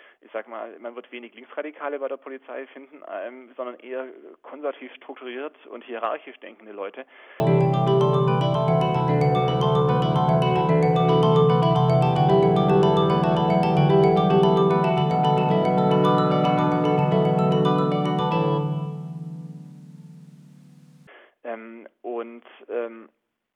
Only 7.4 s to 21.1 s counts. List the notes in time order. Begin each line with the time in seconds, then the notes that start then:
Already playing: A2 C3 D3 G3 A3 B3 E4 E5 A5
7.47 E3 D4 G4 E5
7.60 D3 A4 G5
7.73 G3 G4 D6
7.87 B3 E4 G4 B5
7.99 A3 A4 D5 C6
8.13 G3 G4 D6
8.26 A3 B4 G5
8.40 B3 E4 D5 B5
8.54 C3 A4 E5 C6
8.67 D2 E3 E5 F#5
8.80 B3 F#4 B5
8.94 C3 E4 F#5 A5
9.07 E3 D4 A4 E5
9.20 D3 B4 F#5
9.33 F#3 F#4 D6
9.47 B3 E4 A4 B5
9.61 A3 A4 E5 C6
9.74 F#3 A4 D6
9.87 A3 B4 F#5
10.01 B3 E4 E5 B5
10.14 C3 A4 F#5 C6
10.28 E3 E5 F#5
10.41 B3 F#4 B5
10.55 C3 E4 F#5 A5
10.68 E3 D4 A4 E5
10.82 D3 B4 F#5
10.95 F#3 F#4 D6
11.08 B3 E4 A4 B5
11.21 A3 A4 E5 C6
11.35 F#3 A4 D6
11.49 A3 B4 F#5
11.62 E4 E5 B5
11.75 C3 A4 F#5 C6
11.88 E2 F#3 E5 F#5
12.02 B3 G4 A5
12.15 D3 F#4 F#5 G5
12.29 F#3 E4 G4 E5
12.42 E3 A4 F#5
12.56 G3 G4 D6
12.68 B3 F#4 G4 A5
12.82 A3 A4 E5 B5
12.96 G3 G4 D6
13.09 A3 B4 F#5
13.23 B3 F#4 E5 A5
13.36 D3 A4 F#5 B5
13.48 F#3 E5 F#5
13.63 B3 G4 A5
13.75 D3 F#4 F#5 G5
13.89 F#3 E4 G4 E5
14.03 E3 A4 F#5
14.16 G3 G4 D6
14.30 B3 F#4 G4 A5
14.43 A3 A4 E5 B5
14.56 G3 G4 D6
14.70 A3 B4 F#5
14.83 B3 F#4 E5 A5
14.96 D3 A4 F#5 B5
15.10 B2 F#3 F#5
15.24 D4 A4 B5
15.36 D3 F#4 A5
15.49 F#3 E4 A4 E5
15.63 E3 B4 F#5
15.76 A3 A4 E6
15.90 D4 F#4 A4 B5
16.02 B3 B4 F#5 D6
16.17 A3 A4 E6
16.30 B3 D5 F#5
16.44 D4 F#4 F#5 B5
16.57 D3 B4 A5 D6
16.71 F#3 F#5
16.84 D4 A4 B5
16.98 D3 F#4 A5
17.11 F#3 E4 A4 E5
17.24 E3 B4 F#5
17.38 A3 A4 E6
17.51 D4 F#4 A4 B5
17.65 B3 B4 F#5 D6
17.78 A3 A4 E6
17.91 B3 D5 F#5
18.04 D4 F#4 F#5 B5
18.18 D3 B4 A5 D6
18.31 A2 E3 E4 B4 A5